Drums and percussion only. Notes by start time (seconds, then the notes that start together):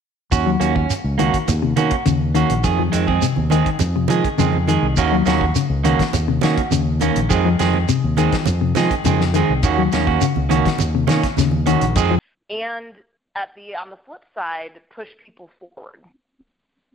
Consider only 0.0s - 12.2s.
0.32 kick, closed hi-hat, shekere
0.61 closed hi-hat, shekere
0.75 kick, high conga
0.90 closed hi-hat, shekere
1.19 closed hi-hat, high conga, shekere
1.34 kick, closed hi-hat
1.48 closed hi-hat, high conga, shekere
1.77 closed hi-hat, high conga, shekere
1.91 kick, closed hi-hat
2.06 closed hi-hat, high conga, shekere
2.35 closed hi-hat, shekere
2.50 closed hi-hat
2.64 kick, closed hi-hat, shekere
2.93 closed hi-hat, shekere
3.07 kick, high conga
3.22 closed hi-hat, shekere
3.36 high conga
3.50 closed hi-hat, high conga, shekere
3.66 kick, closed hi-hat
3.79 closed hi-hat, high conga, shekere
4.08 closed hi-hat, high conga, shekere
4.24 kick, closed hi-hat
4.38 closed hi-hat, high conga, shekere
4.53 high conga
4.67 closed hi-hat, high conga, shekere
4.97 kick, closed hi-hat, shekere
5.26 snare, closed hi-hat, shekere
5.41 kick
5.55 closed hi-hat, shekere
5.85 closed hi-hat, high conga, shekere
5.99 kick, snare, closed hi-hat
6.13 closed hi-hat, high conga, shekere
6.41 snare, closed hi-hat, high conga, shekere
6.58 kick, closed hi-hat
6.71 closed hi-hat, high conga, shekere
7.00 closed hi-hat, high conga, shekere
7.16 closed hi-hat
7.31 kick, closed hi-hat, shekere
7.59 snare, closed hi-hat, shekere
7.73 high conga
7.89 closed hi-hat, shekere
8.17 closed hi-hat, high conga, shekere
8.32 kick, snare, closed hi-hat
8.45 closed hi-hat, high conga, shekere
8.75 snare, closed hi-hat, high conga, shekere
8.91 kick, closed hi-hat
9.04 closed hi-hat, high conga, shekere
9.21 snare
9.34 closed hi-hat, shekere
9.63 kick, closed hi-hat, shekere
9.92 snare, closed hi-hat, shekere
10.07 kick
10.21 closed hi-hat, shekere
10.36 high conga
10.50 closed hi-hat, high conga, shekere
10.65 kick, snare, closed hi-hat
10.78 closed hi-hat, high conga, shekere
11.08 snare, closed hi-hat, high conga, shekere
11.23 kick, snare, closed hi-hat
11.37 snare, closed hi-hat, high conga, shekere
11.51 high conga
11.66 closed hi-hat, high conga, shekere
11.81 closed hi-hat
11.96 kick, closed hi-hat, shekere